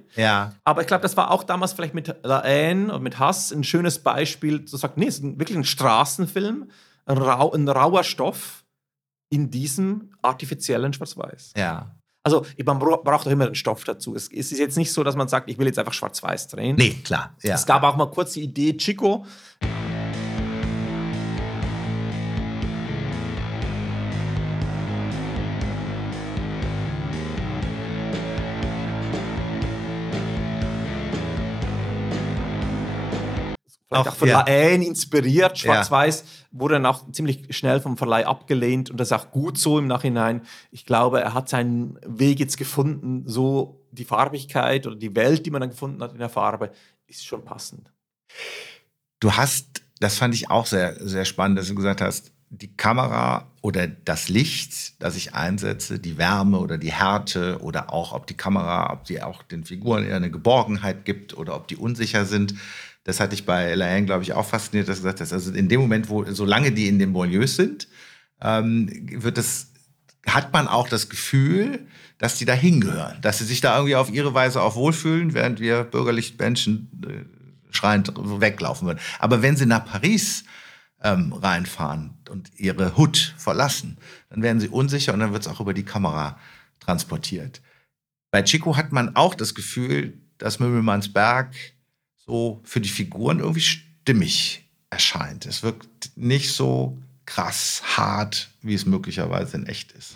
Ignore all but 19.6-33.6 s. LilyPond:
<<
  \new Staff \with { instrumentName = "Clean electric guitar" } { \time 4/4 \key a \lydian \tempo 4 = 120 r1 | r1 | r1 | r1 |
cis'8 cis'8 cis'8 e'8 cis'8 cis'8 cis'8 cis'8 | cis'8 cis'8 cis'8 e'8 cis'8 cis'8 cis'8 cis'8 | b8 b8 b8 dis'8 b8 b8 b8 b8 | }
  \new Staff \with { instrumentName = "Overdriven electric guitar" } { \clef bass \time 4/4 \key a \lydian <a, e a cis' e'>1~ | <a, e a cis' e'>1 | <gis, dis gis b dis'>1~ | <gis, dis gis b dis'>1 |
<a, e a cis' e'>1~ | <a, e a cis' e'>1 | <gis, dis gis b dis'>1 | }
  \new Staff \with { instrumentName = "Distorted electric guitar" } { \clef bass \time 4/4 \key a \lydian <a, e a>4 <a, e a>4. <e a>8 <a, e a>8 <e a>8 | <a, e a>4 <a, e a>4. <e a>8 <a, e a>8 <e a>8 | <gis, dis gis>4 <gis, dis gis>4. <dis gis>8 <gis, dis gis>8 <dis gis>8 | <gis, dis gis>4 <gis, dis gis>4. <dis gis>8 <gis, dis gis>8 <dis gis>8 |
<a, e a>4 <a, e a>4. <e a>8 <a, e a>8 <e a>8 | <a, e a>4 <a, e a>4. <e a>8 <a, e a>8 <e a>8 | <gis, dis gis>4 <gis, dis gis>4. <dis gis>8 <gis, dis gis>8 <dis gis>8 | }
  \new Staff \with { instrumentName = "Picked electric bass" } { \clef bass \time 4/4 \key a \lydian a,,8 a,,8 a,,8 a,,8 a,,8 a,,8 a,,8 a,,8 | a,,8 a,,8 a,,8 a,,8 a,,8 cis,8 e,8 a,,8 | gis,,8 gis,,8 gis,,8 gis,,8 gis,,8 gis,,8 gis,,8 gis,,8 | gis,,8 gis,,8 gis,,8 gis,,8 gis,,8 cis,8 dis,8 b,,8 |
a,,8 a,,8 a,,8 a,,8 a,,8 a,,8 a,,8 a,,8 | a,,8 a,,8 a,,8 a,,8 a,,8 cis,8 e,8 a,,8 | gis,,8 gis,,8 gis,,8 gis,,8 gis,,8 gis,,8 gis,,8 gis,,8 | }
  \new DrumStaff \with { instrumentName = "Drums" } \drummode { \time 4/4 <hho bd>4 hho8 bd8 <hho bd>4 hho8 bd8 | <hho bd>4 hho8 bd8 <hho bd>4 hho8 bd8 | <hho bd>4 hho8 bd8 <hho bd>4 hho8 bd8 | <hho bd>4 hho8 bd8 <hho bd>4 hho8 bd8 |
<hho bd>4 <hho sn>8 bd8 <hho bd>8. sn16 <hho sn>8 bd8 | <hho bd>4 <hho sn>8 bd8 <hho bd>4 <hho sn>8 bd8 | <hho bd>4 <hho sn>8 bd8 <hho bd>4 <hho sn>8 bd8 | }
>>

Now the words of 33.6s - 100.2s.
Vielleicht auch, auch von ja. Laen inspiriert. Schwarz-Weiß ja. wurde dann auch ziemlich schnell vom Verleih abgelehnt und das ist auch gut so im Nachhinein. Ich glaube, er hat seinen Weg jetzt gefunden, so die Farbigkeit oder die Welt, die man dann gefunden hat in der Farbe, ist schon passend. Du hast, das fand ich auch sehr, sehr spannend, dass du gesagt hast, die Kamera oder das Licht, das ich einsetze, die Wärme oder die Härte oder auch ob die Kamera, ob die auch den Figuren eher eine Geborgenheit gibt oder ob die unsicher sind das hatte ich bei Laine, glaube ich, auch fasziniert, dass du gesagt hast, also in dem Moment, wo, solange die in den Banlieues sind, ähm, wird das, hat man auch das Gefühl, dass die da hingehören, dass sie sich da irgendwie auf ihre Weise auch wohlfühlen, während wir bürgerlich Menschen äh, schreiend weglaufen würden. Aber wenn sie nach Paris ähm, reinfahren und ihre Hut verlassen, dann werden sie unsicher und dann wird es auch über die Kamera transportiert. Bei Chico hat man auch das Gefühl, dass Möbelmannsberg so für die Figuren irgendwie stimmig erscheint. Es wirkt nicht so krass hart, wie es möglicherweise in echt ist.